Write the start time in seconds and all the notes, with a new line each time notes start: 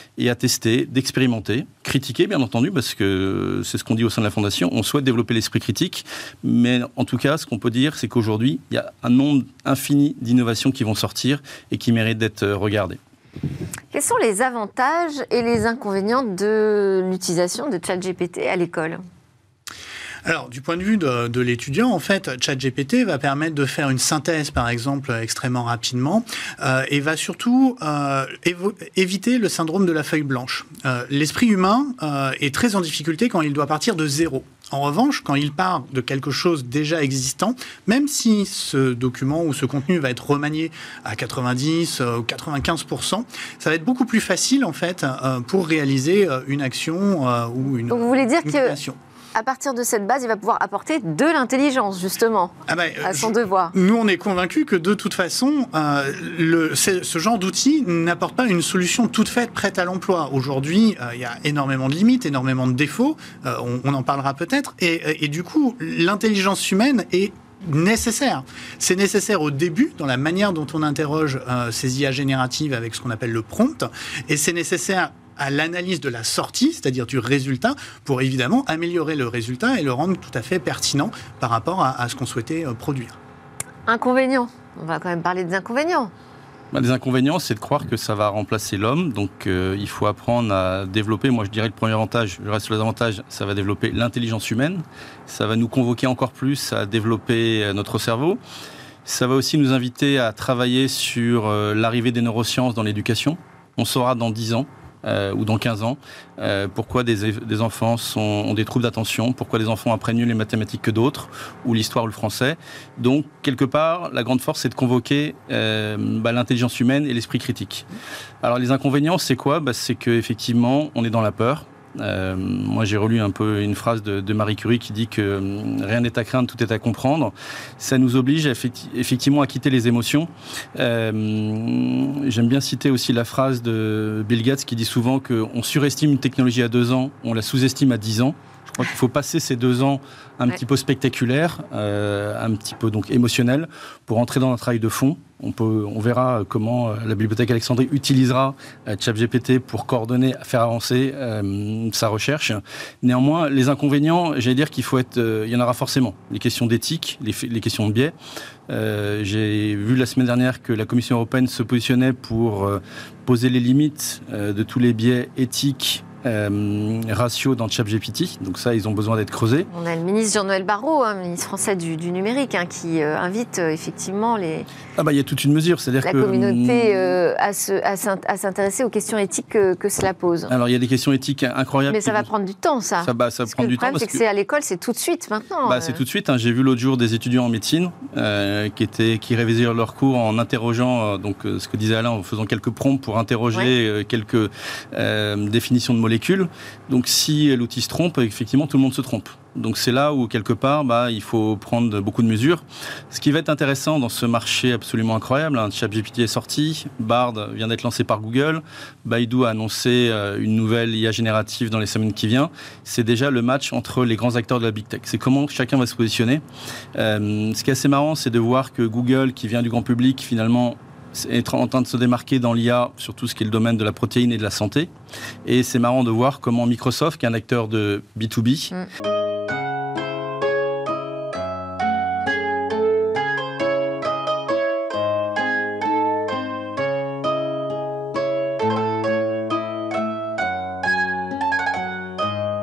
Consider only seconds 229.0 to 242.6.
Already playing: G#2
229.04 G#3 D#5
229.48 C#3 F#5
229.95 E4 C5
230.42 G#4 C#5
230.86 E4 D#5
231.33 F#2 E5
231.80 A3 F#4
232.26 C#4 G#4
232.70 A3 A4
233.15 C#3 G#4
233.37 C5
233.60 E4 C#5
234.02 C#3 D#5 E5
234.27 D#5
234.48 E4 C#5
234.90 G#2 C5
235.36 C4 G#4
235.81 D#4 A4
236.28 C4 C5
236.77 C#3 C#5
237.24 E4 D#5
237.70 G#4
238.14 E4 C#5
238.59 A2 A4
238.70 C5
238.76 A4
239.04 A3 C#5
239.50 E4 D#5
239.91 E5 F#5
239.97 A3
240.38 F#2 F#5
240.83 F#3 G#5
241.31 C#4
241.41 A5
241.52 G#5
241.59 F#5
241.66 G#5
241.74 F#3 F#5
242.19 G#2 D#5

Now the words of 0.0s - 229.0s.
et à tester, d'expérimenter, critiquer bien entendu, parce que c'est ce qu'on dit au sein de la Fondation, on souhaite développer l'esprit critique, mais en tout cas, ce qu'on peut dire, c'est qu'aujourd'hui, il y a un nombre infini d'innovations qui vont sortir et qui méritent d'être euh, regardées. Quels sont les avantages et les inconvénients de l'utilisation de ChatGPT à l'école? Alors, du point de vue de, l'étudiant, en fait, ChatGPT va permettre de faire une synthèse, par exemple, extrêmement rapidement, euh, et va surtout euh, éviter le syndrome de la feuille blanche. Euh, l'esprit humain est très en difficulté quand il doit partir de zéro. En revanche, quand il part de quelque chose déjà existant, même si ce document ou ce contenu va être remanié à 90 ou 95% ça va être beaucoup plus facile en fait pour réaliser une action ou une. Donc vous voulez dire que à partir de cette base, il va pouvoir apporter de l'intelligence, justement, ah bah, à son devoir. Nous, on est convaincus que de toute façon, euh, le, ce genre d'outil n'apporte pas une solution toute faite, prête à l'emploi. Aujourd'hui, euh, il y a énormément de limites, énormément de défauts, euh, on, en parlera peut-être, et, et du coup, l'intelligence humaine est nécessaire. C'est nécessaire au début, dans la manière dont on interroge ces IA génératives avec ce qu'on appelle le prompt, et c'est nécessaire à l'analyse de la sortie, c'est-à-dire du résultat, pour évidemment améliorer le résultat et le rendre tout à fait pertinent par rapport à, ce qu'on souhaitait euh, produire. Inconvénients. On va quand même parler des inconvénients. Bah, les inconvénients, c'est de croire que ça va remplacer l'homme. Donc, euh, il faut apprendre à développer. Moi, je dirais le premier avantage, je reste sur les avantages, ça va développer l'intelligence humaine. Ça va nous convoquer encore plus à développer euh, notre cerveau. Ça va aussi nous inviter à travailler sur l'arrivée des neurosciences dans l'éducation. On saura dans 10 ans euh, ou dans 15 ans, euh, pourquoi des, des enfants ont des troubles d'attention, pourquoi des enfants apprennent mieux les mathématiques que d'autres, ou l'histoire ou le français. Donc, quelque part, la grande force, c'est de convoquer euh, bah, l'intelligence humaine et l'esprit critique. Alors, les inconvénients, c'est quoi? Bah, C'est qu'effectivement, on est dans la peur. Euh, moi, j'ai relu un peu une phrase de, Marie Curie qui dit que euh, rien n'est à craindre, tout est à comprendre. Ça nous oblige effectivement à quitter les émotions. Euh, j'aime bien citer aussi la phrase de Bill Gates qui dit souvent qu'on surestime une technologie à deux ans, on la sous-estime à dix ans. Je crois qu'il faut passer ces deux ans un petit peu spectaculaires, un petit peu donc émotionnels, pour entrer dans un travail de fond on, peut, on verra comment euh, la bibliothèque Alexandrie utilisera euh, ChatGPT pour coordonner, faire avancer euh, sa recherche. Néanmoins, les inconvénients, j'allais dire qu'il faut être, il y en aura forcément. Les questions d'éthique, les, les, questions de biais. J'ai vu la semaine dernière que la Commission européenne se positionnait pour poser les limites de tous les biais éthiques euh, ratio dans ChatGPT. Donc ça, ils ont besoin d'être creusés. On a le ministre Jean-Noël Barrot, hein, ministre français du, numérique, hein, qui euh, invite euh, effectivement les... Ah bah il y a toute une mesure, c'est-à-dire que... La communauté hum, à, s'intéresser aux questions éthiques que, cela pose. Alors il y a des questions éthiques incroyables. Mais ça va prendre du temps, ça. Ça, bah, ça prend du le problème, temps. c'est que, c'est à l'école, c'est tout de suite maintenant. Bah, c'est tout de suite. Hein. J'ai vu l'autre jour des étudiants en médecine qui, étaient, qui révisaient leur cours en interrogeant, donc ce que disait Alain, en faisant quelques prompts pour interroger quelques définitions de molécules Donc si l'outil se trompe, effectivement, tout le monde se trompe. Donc c'est là où quelque part, bah, il faut prendre beaucoup de mesures. Ce qui va être intéressant dans ce marché absolument incroyable, hein, ChatGPT est sorti, Bard vient d'être lancé par Google, Baidu a annoncé euh, une nouvelle IA générative dans les semaines qui viennent. C'est déjà le match entre les grands acteurs de la big tech. C'est comment chacun va se positionner. Euh, ce qui est assez marrant, c'est de voir que Google, qui vient du grand public, finalement est en train de se démarquer dans l'IA sur tout ce qui est le domaine de la protéine et de la santé. Et c'est marrant de voir comment Microsoft, qui est un acteur de B2B, mm.